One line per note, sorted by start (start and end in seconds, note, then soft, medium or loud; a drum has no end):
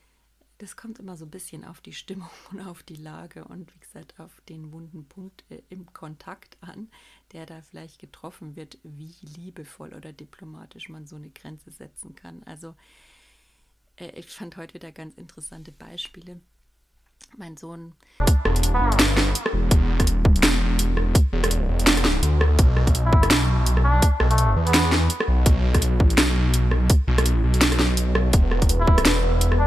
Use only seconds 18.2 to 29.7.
18.20 18.25 D4 medium
18.27 kick loud
18.27 closed hi-hat medium
18.45 18.80 E1 loud
18.45 cross-stick medium
18.56 closed hi-hat soft
18.63 closed hi-hat medium
18.74 18.99 B3 medium
18.81 19.34 G1 loud
18.92 closed hi-hat soft
18.99 cross-stick medium
18.99 snare loud
18.99 closed hi-hat medium
19.17 snare medium
19.35 closed hi-hat medium
19.46 cross-stick medium
19.53 19.70 E1 loud
19.71 20.42 E1 loud
19.71 kick loud
19.71 closed hi-hat medium
20.00 kick medium
20.00 cross-stick medium
20.00 closed hi-hat soft
20.07 closed hi-hat medium
20.25 kick loud
20.36 closed hi-hat soft
20.43 21.14 E1 loud
20.43 cross-stick medium
20.43 snare loud
20.43 closed hi-hat medium
20.79 closed hi-hat medium
20.97 cross-stick medium
21.15 kick loud
21.15 closed hi-hat medium
21.33 21.68 E1 loud
21.44 cross-stick medium
21.44 closed hi-hat soft
21.51 closed hi-hat medium
21.69 22.22 E1 loud
21.79 closed hi-hat soft
21.87 snare loud
21.87 closed hi-hat medium
21.97 cross-stick soft
21.97 closed hi-hat soft
22.05 snare medium
22.23 22.57 D2 loud
22.23 closed hi-hat medium
22.41 cross-stick medium
22.59 23.29 B1 loud
22.59 kick loud
22.59 closed hi-hat medium
22.77 cross-stick medium
22.87 kick medium
22.87 closed hi-hat soft
22.95 closed hi-hat medium
23.05 23.26 E4 medium
23.13 kick loud
23.23 cross-stick medium
23.23 closed hi-hat soft
23.31 24.01 B1 medium
23.31 snare loud
23.31 closed hi-hat medium
23.66 closed hi-hat medium
23.77 cross-stick medium
23.84 24.07 D4 medium
24.02 kick loud
24.02 closed hi-hat medium
24.20 24.55 B1 loud
24.20 cross-stick medium
24.30 24.52 A3 loud
24.30 closed hi-hat soft
24.38 closed hi-hat medium
24.56 25.09 E2 loud
24.66 24.92 B3 loud
24.66 closed hi-hat soft
24.74 cross-stick medium
24.74 snare loud
24.74 closed hi-hat medium
24.92 snare medium
25.10 closed hi-hat medium
25.20 cross-stick medium
25.28 25.45 B1 loud
25.46 25.96 B1 loud
25.46 kick loud
25.46 closed hi-hat medium
25.74 kick medium
25.74 cross-stick medium
25.74 closed hi-hat soft
25.82 closed hi-hat medium
25.96 26.17 A#1 loud
26.00 kick loud
26.10 closed hi-hat soft
26.18 26.89 B1 medium
26.18 cross-stick medium
26.18 snare loud
26.18 closed hi-hat medium
26.54 closed hi-hat medium
26.71 cross-stick medium
26.90 kick loud
26.90 closed hi-hat medium
27.08 27.42 B1 loud
27.18 cross-stick medium
27.18 closed hi-hat soft
27.26 closed hi-hat medium
27.44 28.32 B1 loud
27.54 closed hi-hat soft
27.61 snare loud
27.61 closed hi-hat medium
27.72 cross-stick medium
27.72 closed hi-hat soft
27.79 snare medium
27.97 closed hi-hat medium
28.15 cross-stick medium
28.33 29.04 E1 loud
28.33 29.66 B3 medium
28.33 29.66 B4 medium
28.33 kick loud
28.33 closed hi-hat medium
28.51 cross-stick medium
28.62 kick medium
28.62 closed hi-hat soft
28.69 closed hi-hat medium
28.80 29.01 E4 loud
28.87 kick loud
28.98 cross-stick medium
28.98 closed hi-hat soft
29.05 29.66 E1 medium
29.05 snare loud
29.05 closed hi-hat medium
29.41 closed hi-hat medium
29.52 cross-stick medium
29.59 29.66 D4 medium